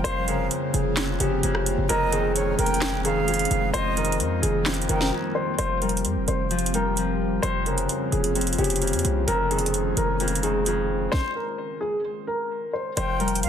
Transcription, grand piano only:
0.04 0.23 C5 loud
0.28 0.71 A#4 medium
0.74 0.92 G#4 medium
1.20 1.85 G4 medium
1.89 2.07 A#4 loud
2.13 2.56 G#4 medium
2.59 3.02 A#4 medium
3.05 3.70 G#4 medium
3.74 3.92 C5 loud
3.97 4.41 A#4 medium
4.42 4.61 G#4 medium
4.89 5.32 A#4 medium
5.35 5.53 C5 medium
5.59 5.77 C5 medium
5.81 6.25 A#4 medium
6.28 6.71 C5 medium
6.75 7.40 A#4 medium
7.42 7.61 C5 loud
7.67 8.10 A#4 medium
8.12 8.30 G#4 medium
8.58 9.24 G4 medium
9.28 9.46 A#4 loud
9.51 9.94 G#4 medium
9.97 10.41 A#4 medium
10.43 11.08 G#4 medium
11.12 11.30 C5 loud
11.36 11.79 A#4 medium
11.81 11.99 G#4 medium
12.27 12.71 A#4 medium
12.73 12.92 C5 medium
12.97 13.15 C5 medium
13.20 13.49 A#4 medium

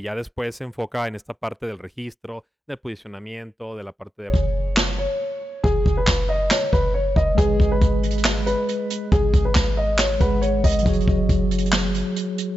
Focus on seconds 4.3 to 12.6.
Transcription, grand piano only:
4.30 4.95 C#5 medium
4.98 5.60 C#5 medium
5.64 5.95 G#4 loud
5.97 6.27 B4 medium
6.29 6.47 D#5 medium
6.51 6.69 C#5 medium
6.73 6.91 B4 medium
6.94 7.13 C#5 medium
7.16 7.35 D#5 medium
7.38 7.69 G#4 loud
7.72 8.43 B4 medium
8.46 9.08 B4 medium
9.12 9.43 G#4 loud
9.45 9.75 B4 medium
9.77 9.96 D#5 medium
9.99 10.17 C#5 medium
10.21 10.39 B4 medium
10.42 10.60 C#5 medium
10.64 10.82 D#5 medium

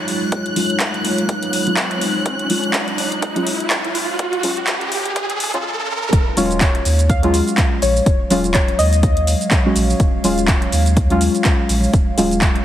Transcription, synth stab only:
0.00 0.53 F#3 loud
0.00 0.54 G#3 medium
0.00 0.54 C#4 medium
0.00 0.54 F4 loud
0.56 0.72 F#3 loud
0.56 0.72 G#3 medium
0.56 0.72 C#4 medium
0.56 0.72 F4 loud
1.66 1.90 F#3 loud
1.66 1.90 G#3 medium
1.66 1.90 C#4 medium
1.66 1.90 F4 loud
2.49 2.73 F#3 medium
2.49 2.73 G#3 medium
2.49 2.73 C#4 medium
2.49 2.73 F4 medium
3.35 4.40 F#3 loud
3.35 4.41 G#3 medium
3.35 4.41 C#4 medium
3.35 4.41 F4 loud
4.43 4.59 F#3 loud
4.43 4.59 G#3 medium
4.43 4.59 C#4 medium
4.43 4.59 F4 loud
5.53 5.64 F#3 loud
5.53 5.64 G#3 medium
5.53 5.64 C#4 medium
5.53 5.65 F4 loud
6.37 6.60 F#3 medium
6.37 6.60 G#3 medium
6.37 6.60 C#4 medium
6.37 6.61 F4 medium
7.22 8.28 F#3 loud
7.22 8.28 G#3 medium
7.22 8.28 C#4 medium
7.22 8.28 F4 loud
8.30 8.46 F#3 loud
8.30 8.46 G#3 medium
8.30 8.46 C#4 medium
8.30 8.47 F4 loud
9.64 10.21 F#3 medium
9.64 10.21 G#3 medium
9.64 10.22 C#4 medium
9.64 10.22 F#4 medium
10.24 10.47 F#3 medium
10.24 10.47 G#3 medium
10.24 10.48 C#4 medium
10.24 10.48 F4 medium
11.10 12.15 F#3 loud
11.10 12.15 G#3 medium
11.10 12.15 C#4 medium
11.10 12.16 F4 loud
12.17 12.33 F#3 loud
12.17 12.33 G#3 medium
12.17 12.34 C#4 medium
12.17 12.34 F4 loud

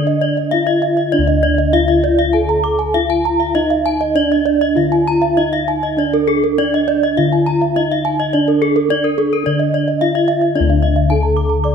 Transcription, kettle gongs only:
0.00 1.70 D3 soft
0.00 0.48 D4 medium
0.53 0.61 D#4 soft
1.14 2.91 D4 soft
1.19 4.75 D2 medium
1.74 1.82 D#4 soft
2.95 3.03 D#4 soft
3.56 4.16 D#4 medium
4.17 4.25 D#4 soft
4.77 6.54 D3 soft
5.38 5.46 D#4 soft
5.98 7.72 D4 soft
6.59 6.67 D#4 soft
7.18 8.87 D3 medium
7.76 7.84 D#4 soft
8.34 9.98 D4 soft
9.47 11.06 D3 soft
10.02 10.10 D#4 soft
10.55 11.74 D4 medium
10.60 11.74 D2 medium
11.10 11.18 D#4 soft

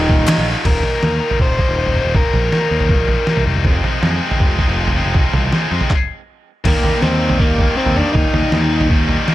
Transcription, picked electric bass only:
0.09 0.25 D#1 loud
0.38 0.54 A#1 medium
0.65 0.81 D#1 medium
1.04 1.19 D#2 medium
1.39 1.55 D#1 medium
1.69 2.00 D#1 medium
2.05 2.21 D#1 medium
2.34 2.50 A#1 medium
2.71 2.99 D#2 medium
2.99 3.15 A#1 medium
3.37 3.66 C2 medium
3.65 3.81 F1 medium
4.03 4.18 F2 medium
4.40 4.56 F1 medium
4.68 5.00 F1 medium
5.06 5.22 F1 medium
5.33 5.50 C2 medium
5.72 5.80 F2 medium
6.65 6.73 D#2 medium
6.84 6.92 D#2 medium
7.03 7.66 D#2 medium
7.86 8.03 D#2 medium
8.15 8.23 D#2 medium
8.34 8.42 D#2 medium
8.52 9.16 D#2 medium

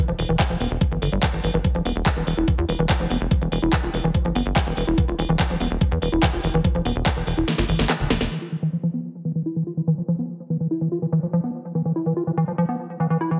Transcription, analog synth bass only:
0.08 0.15 E1 medium
0.19 0.26 E1 loud
0.29 0.36 E1 medium
0.50 0.57 E1 medium
0.60 0.67 E1 loud
0.71 0.78 E1 medium
0.92 0.98 G1 medium
1.02 1.09 G1 loud
1.12 1.19 G1 loud
1.33 1.40 G1 medium
1.44 1.51 G1 loud
1.54 1.61 G1 medium
1.75 1.82 E1 medium
1.85 1.92 E1 loud
1.96 2.03 E1 medium
2.17 2.23 E1 medium
2.27 2.34 E1 loud
2.37 2.44 E1 medium
2.58 2.65 E2 medium
2.69 2.76 E1 loud
2.79 2.86 E1 medium
3.00 3.07 F1 medium
3.10 3.17 F1 loud
3.21 3.28 F1 medium
3.42 3.48 E1 medium
3.52 3.59 E1 loud
3.62 3.69 E1 medium
3.83 3.90 E1 medium
3.94 4.01 E1 loud
4.04 4.11 E1 medium
4.25 4.32 G1 medium
4.35 4.42 G1 loud
4.46 4.53 G1 medium
4.67 4.73 E1 medium
4.77 4.84 E1 loud
4.87 4.94 E1 loud
5.08 5.15 E1 medium
5.19 5.26 E1 loud
5.29 5.36 E1 medium
5.50 5.57 E1 medium
5.60 5.67 E1 loud
5.71 5.78 E1 medium
5.92 5.98 E2 medium
6.02 6.09 E1 loud
6.12 6.19 E1 medium
6.33 6.40 F1 medium
6.44 6.51 F1 loud
6.54 6.61 F1 loud
6.75 6.82 E1 medium
6.85 6.92 E1 loud
6.96 7.03 E1 medium
7.17 7.23 E1 medium
7.27 7.34 E1 loud
7.37 7.44 E1 medium
7.58 7.65 G1 medium
7.69 7.76 G1 loud
7.79 7.86 G1 medium
8.00 8.07 E1 medium
8.10 8.17 E1 loud
8.21 8.28 E1 loud

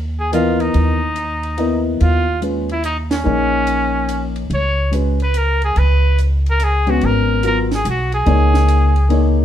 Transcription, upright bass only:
0.00 0.71 D#2 medium
0.74 1.96 D#2 medium
2.01 3.22 D#2 medium
3.26 4.47 A#1 medium
4.50 5.72 C#2 medium
5.76 6.98 C#2 medium
7.03 7.82 G#1 medium
7.85 8.24 B1 medium
8.27 9.44 C#2 medium

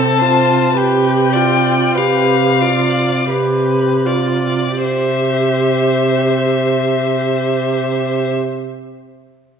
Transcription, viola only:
0.00 0.22 C4 soft
0.21 0.76 F4 soft
0.76 1.37 G4 soft
1.35 1.98 F4 soft
1.96 2.62 G4 soft
2.61 3.29 F4 soft
3.29 4.07 G4 soft
4.05 4.82 F4 soft
4.83 8.33 G4 soft

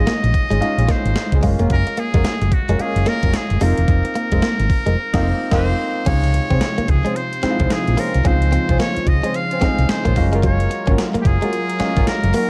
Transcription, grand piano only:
0.00 0.54 G#3 medium
0.00 0.54 C#4 medium
0.00 0.54 D#4 medium
0.00 0.55 F4 medium
0.61 1.40 G#3 medium
0.61 1.42 C#4 medium
0.61 1.43 D#4 medium
0.61 1.42 F4 loud
1.42 2.44 G#3 medium
1.42 2.44 A#3 medium
1.42 2.45 C#4 medium
1.42 2.45 F4 medium
2.78 3.61 G#3 medium
2.78 3.59 A#3 medium
2.78 3.61 C#4 medium
2.78 3.60 F4 medium
3.61 4.63 A#3 medium
3.61 4.63 C4 medium
3.61 4.63 D#4 medium
3.61 4.63 F4 medium
5.14 5.32 A#3 medium
5.14 5.32 C4 medium
5.14 5.32 D#4 medium
5.14 5.32 F4 loud
5.52 5.71 A#3 loud
5.52 5.72 C4 loud
5.52 5.72 D#4 loud
5.52 5.72 F4 loud
6.07 7.09 C3 medium
6.07 7.08 G#3 medium
6.07 7.09 D#4 medium
6.07 7.09 F4 medium
7.43 8.19 G#3 medium
7.43 8.20 C4 medium
7.43 8.20 D#4 medium
7.43 7.52 E4 medium
7.51 8.23 F4 medium
8.25 9.27 G#3 medium
8.25 9.27 C4 medium
8.25 9.27 D#4 medium
8.25 9.27 F4 medium
9.62 10.14 G#3 medium
9.62 10.16 C4 medium
9.62 10.16 D#4 medium
9.62 10.17 G#4 medium
10.16 11.18 G#3 medium
10.16 11.18 A#3 medium
10.16 11.18 C#4 medium
10.16 11.18 F4 medium
11.80 12.50 G#3 medium
11.80 12.50 A#3 medium
11.80 12.50 C#4 medium
11.80 12.50 F4 medium

